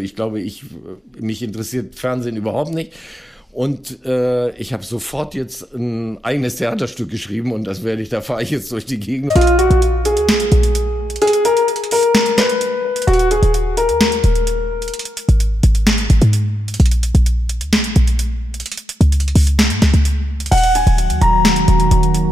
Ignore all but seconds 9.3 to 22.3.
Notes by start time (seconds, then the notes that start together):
9.36 A#1 F4, closed hi-hat
9.41 closed hi-hat
9.47 closed hi-hat
9.58 F#4, closed hi-hat
9.70 A#1, closed hi-hat
9.82 closed hi-hat
10.05 G#4, closed hi-hat
10.17 D2, closed hi-hat
10.29 snare, closed hi-hat
10.34 A#1
10.40 closed hi-hat
10.52 A#1, closed hi-hat
10.63 closed hi-hat
10.75 closed hi-hat
11.10 closed hi-hat
11.16 closed hi-hat
11.22 G#4, closed hi-hat
11.27 closed hi-hat
11.33 closed hi-hat
11.45 A#4, closed hi-hat
11.57 closed hi-hat
11.68 closed hi-hat
11.76 closed hi-hat
11.84 closed hi-hat
11.91 A#4, open hi-hat
12.03 closed hi-hat
12.15 snare, closed hi-hat
12.26 closed hi-hat
12.38 B4, snare, closed hi-hat
12.49 closed hi-hat
12.61 closed hi-hat
12.96 closed hi-hat
13.02 closed hi-hat
13.07 D#1 F#4, closed hi-hat
13.13 closed hi-hat
13.19 closed hi-hat
13.31 G#4, closed hi-hat
13.43 D#1, closed hi-hat
13.54 closed hi-hat
13.77 A#4, closed hi-hat
13.89 D#2, closed hi-hat
14.01 snare, closed hi-hat
14.12 closed hi-hat
14.24 D#1, closed hi-hat
14.35 closed hi-hat
14.47 closed hi-hat
14.82 closed hi-hat
14.88 closed hi-hat
14.94 closed hi-hat
14.99 closed hi-hat
15.05 closed hi-hat
15.17 closed hi-hat
15.29 G#1, closed hi-hat
15.40 closed hi-hat
15.63 G#1, closed hi-hat
15.75 closed hi-hat
15.87 snare, closed hi-hat
15.98 closed hi-hat
16.10 G#1, closed hi-hat
16.22 G#2, closed hi-hat
16.33 closed hi-hat
16.68 closed hi-hat
16.74 closed hi-hat
16.80 A#1, closed hi-hat
16.86 closed hi-hat
16.91 closed hi-hat
17.03 closed hi-hat
17.15 A#1, closed hi-hat
17.26 closed hi-hat
17.49 closed hi-hat
17.61 D2, closed hi-hat
17.73 snare, closed hi-hat
17.79 A#1
17.84 closed hi-hat
17.96 A#1, closed hi-hat
18.07 closed hi-hat
18.19 closed hi-hat
18.54 closed hi-hat
18.60 closed hi-hat
18.66 closed hi-hat
18.72 closed hi-hat
18.77 closed hi-hat
18.89 closed hi-hat
19.01 C#2, closed hi-hat
19.12 closed hi-hat
19.20 closed hi-hat
19.28 closed hi-hat
19.35 C#2, open hi-hat
19.47 closed hi-hat
19.59 snare, closed hi-hat
19.70 G#2, closed hi-hat
19.82 C#2, snare, closed hi-hat
19.94 C#2, closed hi-hat
20.05 closed hi-hat
20.40 closed hi-hat
20.46 closed hi-hat
20.51 D#1 D#3 F#3 A#3 F#4 F#5, closed hi-hat, crash
20.58 closed hi-hat
20.64 closed hi-hat
20.75 G#5, closed hi-hat
20.87 D#1, closed hi-hat
20.98 closed hi-hat
21.10 D#2, closed hi-hat
21.21 D#1 A#5, closed hi-hat
21.45 snare, closed hi-hat
21.56 closed hi-hat
21.68 D#1, closed hi-hat
21.80 closed hi-hat
21.91 D#1, closed hi-hat
22.03 closed hi-hat
22.14 closed hi-hat